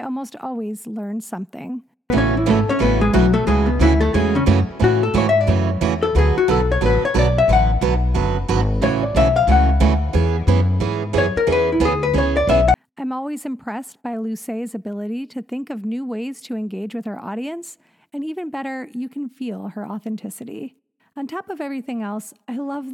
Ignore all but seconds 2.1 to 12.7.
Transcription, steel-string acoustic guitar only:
X:1
M:4/4
L:1/16
Q:"Swing" 1/4=180
K:A
V:1 name="Steel-string acoustic guitar"
[C,E,A,CF]2 z2 [C,E,A,CF] z3 [C,E,A,CF]2 z2 [C,E,A,CF] z3 | [C,E,A,CF]2 z2 [C,E,A,CF] z3 [C,E,A,CF]2 z2 [C,E,A,CF] z3 | [C,E,A,CF]2 z2 [C,E,A,CF]2 z2 [C,E,A,CF]2 z2 [C,E,A,CF]2 z2 | [D,F,B,FB]2 z2 [D,F,B,FB]2 z2 [D,F,B,FB]2 z2 [D,F,B,FB]2 z2 |
[D,F,B,FB]2 z2 [D,F,B,FB]2 z2 [D,F,B,FB]2 z2 [D,F,B,FB]2 z2 | [C,E,A,CF]2 z2 [C,E,A,CF]2 z2 [C,E,A,CF]2 z2 [C,E,A,CF]2 z2 | [E,B,CG]2 z2 [E,B,CG]2 z2 [E,B,CG]2 z2 [E,B,CG]2 z2 | [E,B,CG]2 z2 [E,B,CG]2 z2 [E,B,CG]2 z2 [E,B,CG]2 z2 |]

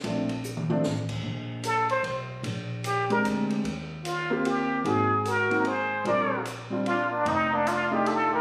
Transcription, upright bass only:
X:1
M:3/4
L:1/8
Q:"Swing" 1/4=150
K:Bb
V:1 name="Upright bass" clef=bass
B,,,4 A,,,2 | B,,,4 _C,,2 | B,,,4 D,,2 | E,,6 |
_A,,,6 | B,,,6 | F,,,4- F,,, z |]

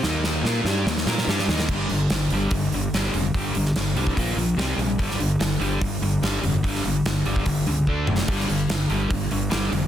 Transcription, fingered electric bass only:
X:1
M:4/4
L:1/8
Q:1/4=146
K:Gm
V:1 name="Fingered electric bass" clef=bass
E,,2 B,, G,, E,, B,, G,, E,, | G,,, G,,, G,,, G,,, G,,, G,,, G,,, F,,, | G,,, G,,, G,,, C,, B,,, B,,, C,, B,,, | G,,, G,,, G,,, G,,, G,,, G,,, G,,, F,,, |
G,,, G,,, G,,, G,,, G,,, ^C,, D,, F,,, | G,,, G,,, G,,, G,,, G,,, G,,, G,,, F,,, |]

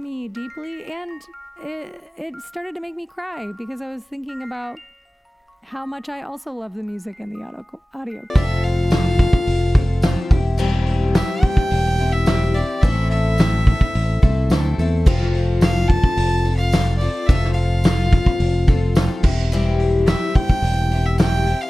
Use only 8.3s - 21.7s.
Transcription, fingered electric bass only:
X:1
M:4/4
L:1/8
Q:1/4=108
K:Flyd
V:1 name="Fingered electric bass" clef=bass
F,,,4 F,,,3 E,,,- | E,,,3 z E,,,4 | A,,,4 A,,, C,, D,, E,, | F,,,4 F,,,4 |
F,,,4 F,,,3 E,,,- | E,,,3 z E,,,4 |]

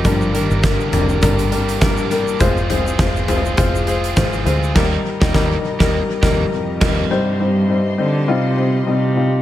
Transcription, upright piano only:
X:1
M:4/4
L:1/16
Q:"Swing 16ths" 1/4=102
K:Cm
V:1 name="Upright piano"
[G,DB] z [G,DB] z [G,DB] z [G,DB] z [G,DB] z [G,DB] z [G,DB] z [G,DB] z | [A,Fc] z [A,Fc] z [A,Fc] z [A,Fc] z [A,Fc] z [A,Fc] z [A,Fc] z [A,Fc] z | [E,G,EB]2 z [G,E] [G,EB]2 z [G,EB]2 z [G,EB]2 z2 [G,EB]2 | [G,CEc] z [G,CEc] z [G,CEc] z [G,CEc] z [G,CEF] z [G,CEc] z [G,CEe] z [G,CEF] z |]
V:2 name="Upright piano" clef=bass
G,,6 z8 z2 | z16 | z16 | C,6 z8 z2 |]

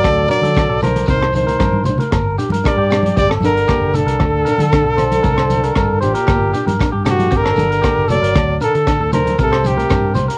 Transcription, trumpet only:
X:1
M:4/4
L:1/8
Q:1/4=116
K:Gm
V:1 name="Trumpet"
d d2 B c c2 z | z2 d2 d B2 A- | A6- A G- | G2 z ^F B3 d- |
d A2 B A G2 z |]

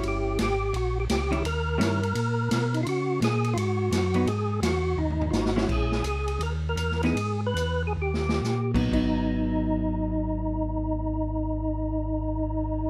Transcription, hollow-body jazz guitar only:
X:1
M:4/4
L:1/8
Q:"Swing" 1/4=170
K:G#m
V:1 name="Hollow-body jazz guitar"
[=G,CE]2 z4 z [D,G,CE] | z2 [D,=G,CE] z4 z | z6 z [F,B,D] | z6 z [G,CE]- |
[G,CE]2 z4 z [E,B,D] | z6 z [F,B,D] | [F,B,D]8- | [F,B,D]8 |]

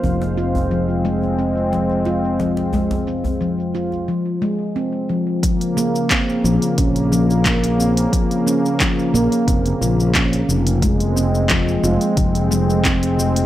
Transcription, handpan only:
X:1
M:4/4
L:1/16
Q:"Swing 16ths" 1/4=89
K:Bbdor
V:1 name="Handpan" clef=bass
F,2 F2 F,2 A, z C2 F,2 F2 F,2 | A, z C2 F,2 F2 F,2 A, z C2 F,2 | F,2 B, z C2 F,2 D2 F,2 B, z C2 | F,2 D2 F,2 B, z C2 F,2 D2 F,2 |
A, z C2 F,2 F2 F,2 A, z C2 F,2 |]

